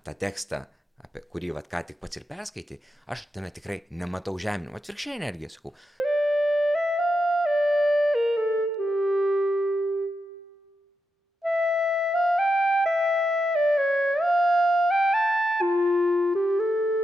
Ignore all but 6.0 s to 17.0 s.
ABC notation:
X:1
M:6/8
L:1/16
Q:3/8=43
K:Dm
V:1 name="Clarinet"
d3 e f2 d3 B A2 | G6 z6 | e3 f g2 e3 d ^c2 | f3 g a2 F3 G A2 |]